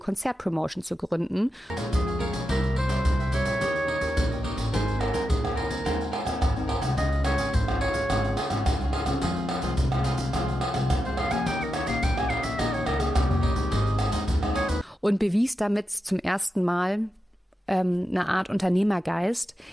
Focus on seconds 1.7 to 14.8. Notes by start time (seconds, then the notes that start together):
Already playing: A#2
1.76 A#1 G#3 C#4 F4 C#5 F5 G#5, pandeiro, shaker
1.93 F2 F3 G#4, pandeiro, shaker, surdo
2.07 C#5 F5 G#5, pandeiro, shaker
2.19 G#3 C#4 F4 A#4 C#5 F5 G#5, pandeiro
2.33 B1 C#5 F5 G#5, pandeiro, shaker
2.48 C2 C3 G3 C4 E4 G4 A#4 C5 E5, pandeiro, shaker, surdo
2.64 pandeiro, shaker
2.75 E4 G4 C5 E5, pandeiro
2.89 G3 C4 E4 G4 C5 E5, pandeiro, shaker
3.05 C2, pandeiro, shaker, surdo
3.19 G4 C5 E5, pandeiro, shaker
3.32 G3 C4 E4 G4 C5 C#5 E5, pandeiro, shaker
3.45 A#1 G4 C5 E5, pandeiro, shaker
3.60 D#2 D#3 C#4 D#4 G4 A#4 C#5 D#5, pandeiro, shaker, surdo
3.76 pandeiro, shaker
3.87 D#4 G4 C#5 D#5, pandeiro
4.00 D#2 C#4 G4 A#4 C#5 D#5, pandeiro, shaker
4.17 A#1 A#2, pandeiro, shaker, surdo
4.31 G4 C#5 D#5, pandeiro, shaker
4.43 C#4 D#4 G4 A#4 C#5 D#5, pandeiro
4.56 A1 G4 C#5 D#5, pandeiro, shaker
4.72 G#1 G#3 C4 D#4 A#4 C5 G#5, pandeiro, shaker, surdo
4.88 pandeiro, shaker, surdo
5.00 A#4 C5 G#5, pandeiro, tamborim
5.13 C4 D#4 A#4 C5 G#5, pandeiro, shaker, surdo
5.29 D#2 D#3 G#4, pandeiro, shaker, surdo
5.44 C4 D#4 A#4 C5 G#5, pandeiro, tamborim, shaker
5.55 A#4 C5 G#5, pandeiro
5.69 D#2 C4 D#4 A#4 C5 G#5, pandeiro, shaker, surdo
5.85 D#2 G#3 C4 D#4 A#4 C5 G#5, pandeiro, tamborim, shaker, surdo
6.01 pandeiro, shaker
6.12 A#4 C5 G#5, pandeiro, tamborim
6.25 D#2 C4 D#4 A#4 C5 G#5, pandeiro, tamborim, shaker
6.41 G#1 D#3, pandeiro, tamborim, shaker, surdo
6.55 C4 D#4 A#4 C5 G#5, pandeiro, shaker
6.68 A#4 C5 G#5, pandeiro, tamborim, surdo
6.81 C2 G#3 C#4 F4 C5 G#5, pandeiro, tamborim, shaker, surdo
6.97 C#2 C#3 F4 G#4 C#5 D#5 F5, pandeiro, shaker, surdo
7.12 pandeiro, shaker, surdo
7.24 G#3 C#4 F4 G#4 C#5 F5, pandeiro, tamborim, shaker
7.37 G#1 F4 G#4 C#5 F5, pandeiro, shaker, surdo
7.53 G#1 G#2 C5, pandeiro, shaker, surdo
7.68 G#3 C#4 F4 G#4 C#5 F5, pandeiro, tamborim, shaker
7.81 F4 G#4 C#5 F5, pandeiro
7.94 G#1 G#4 C#5 F5, pandeiro, shaker, surdo
8.10 G#1 C#3 G#3 C#4 F4 G#4 C#5 F5, pandeiro, tamborim, shaker, surdo
8.25 pandeiro, shaker
8.37 F4 G#4 C#5 F5, pandeiro, tamborim, shaker
8.50 G#1 G#3 C#4 F4 G#4 C#5 F5, pandeiro, tamborim, shaker
8.66 C#2 G#2, pandeiro, tamborim, shaker, surdo
8.81 G#3 C#4 F4 G#4 C#5 F5, pandeiro, shaker
8.92 F4 G#4 C#5 F5, pandeiro, tamborim
9.06 C#3 G#3 C4 F4 G#4 C#5 F5, pandeiro, tamborim, shaker, surdo
9.22 F2 F3 F4 G#4 C5 F5, pandeiro, shaker, surdo
9.36 pandeiro, shaker, surdo
9.49 F4 G#4 C5 F5, pandeiro, tamborim
9.62 C2 G#3 C4 F4 G#4 C5 F5, pandeiro, shaker, surdo
9.77 C2 C3, pandeiro, shaker, surdo
9.92 G#3 C4 F4 G#4 C5 F5, pandeiro, tamborim, shaker
10.04 F4 G#4 C5 F5, pandeiro, shaker
10.18 C2 G#4 C5 F5, pandeiro, shaker, surdo
10.33 C2 F3 G#3 C4 F4 G#4 C5 F5, pandeiro, tamborim, shaker, surdo
10.48 pandeiro, shaker
10.61 F4 G#4 C5 F5, pandeiro, tamborim
10.74 C2 G#3 C4 F4 G#4 C5 F5, pandeiro, tamborim, shaker
10.90 F2 C3, pandeiro, tamborim, shaker, surdo
11.04 G#3 C4 F4 G#4 C5 F5, pandeiro, shaker
11.17 F4 G#4 C5 F5, pandeiro, tamborim
11.31 F3 A#3 C#4 G4 G#4 C5 F5 G#5, pandeiro, tamborim, shaker, surdo
11.46 D#2 D#3 D#4 G4 C#5 D#5 G5, pandeiro, shaker, surdo
11.61 A#4, pandeiro, shaker, surdo
11.73 D#4 G4 C#5 D#5, pandeiro, tamborim, shaker
11.86 A#1 A#3 C#4 D#4 G4 C#5 D#5 F5, pandeiro, shaker, surdo
12.03 A#1 A#2 G5, pandeiro, shaker, surdo
12.17 A#3 C#4 G4 C#5 D#5 G#5, pandeiro, tamborim, shaker
12.29 D#4 G4 C#5 D#5 F5, pandeiro
12.42 A#1 G4 C#5 D#5 E5, pandeiro, shaker, surdo
12.58 A#1 D#3 A#3 C#4 D#4 G4 C#5 D#5, pandeiro, tamborim, shaker, surdo
12.73 C#5, pandeiro, shaker
12.86 C#2 D#4 G4 A#4 C#5 D#5, pandeiro, tamborim
12.98 A#3 C#4 G4 G#4 C#5 D#5, pandeiro, tamborim, shaker
13.15 C2 A#2 G4, pandeiro, tamborim, shaker, surdo
13.28 A#3 C#4 G4 C#5 D#5, surdo, pandeiro, shaker
13.41 A#1 D#4 G4 C#5 D#5, pandeiro, surdo
13.55 G#3 C4 D#4 G4 C#5 D#5, pandeiro, shaker, surdo
13.70 G#1 G#2 D#4 G#4 C5 D#5, pandeiro, shaker, surdo
13.87 pandeiro, shaker, surdo
13.98 D#4 G#4 C5 D#5, pandeiro, tamborim, shaker
14.11 D#2 G#3 C4 D#4 G#4 C5 D#5, pandeiro, shaker, surdo
14.28 D#2 D#3, pandeiro, shaker, surdo
14.42 G#3 C4 D#4 G#4 C5 D#5, pandeiro, tamborim, shaker
14.54 D#4 G#4 C5 C#5 D#5, pandeiro, shaker
14.67 D#2 B4 C5 D#5, pandeiro, shaker, surdo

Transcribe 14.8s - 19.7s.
und bewies damit zum ersten Mal, ähm, eine Art Unternehmergeist,